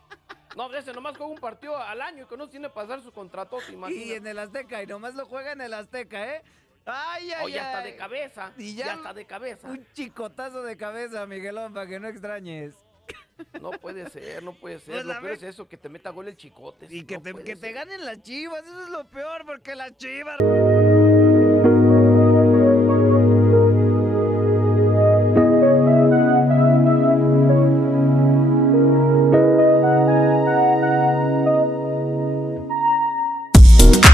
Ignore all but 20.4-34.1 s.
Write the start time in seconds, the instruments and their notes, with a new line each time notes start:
Already playing: analog synth pad G#2 B3 F#4 A#4 D#5, tine electric piano B3 D#4 F#4 A#4, ambient pad G#4 D#5
20.79 soft synth lead D#4
21.64 tine electric piano B3 D#4 F#4 A#4, analog synth pad G#4, soft synth lead A#4
21.89 soft synth lead C#5
22.14 soft synth lead D#5
22.53 soft synth lead C#5
22.89 soft synth lead C#5
23.52 soft synth lead A#4
24.76 soft synth lead D#5
25.36 analog synth pad C#3 E4, tine electric piano B3 E4 G#4 D#5, ambient pad C#4
25.62 soft synth lead C#5
25.86 soft synth lead E5
26.11 soft synth lead F#5
26.50 soft synth lead E5
26.85 soft synth lead E5
27.49 soft synth lead C#5
28.73 soft synth lead A#4
29.32 tine electric piano E4 G#4 B4 D#5, analog synth pad A#5
29.58 soft synth lead D#5
29.83 soft synth lead F#5
30.08 soft synth lead G#5
30.46 soft synth lead F#5
30.82 soft synth lead F#5
31.46 soft synth lead D#5
32.69 soft synth lead A#5
33.54 analog synth bass G#1, analog synth pad B3 F#4 D#5 A#5, kick, closed hi-hat, crash, cabasa
33.64 ambient pad D#5
33.69 cabasa
33.79 analog synth bass D#1, tine electric piano B3 D#4 F#4 A#4, open hi-hat, cabasa
33.93 closed hi-hat, high bongo, high conga, cabasa
34.04 kick, clap, closed hi-hat, cabasa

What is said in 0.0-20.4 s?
No, ese nomás juega un partido al año y que no tiene que pasar su contrato, te Y en el Azteca. Y nomás lo juega en el Azteca, ¿eh? ¡Ay, ay, Oye, hasta ay! de cabeza. Y ya ya está de cabeza. Un chicotazo de cabeza, Miguelón, para que no extrañes. No puede ser, no puede ser. Pues, Lo peor es eso, que te meta gol el chicote. Y que, No te, que ganen las chivas, eso es lo peor, porque las chivas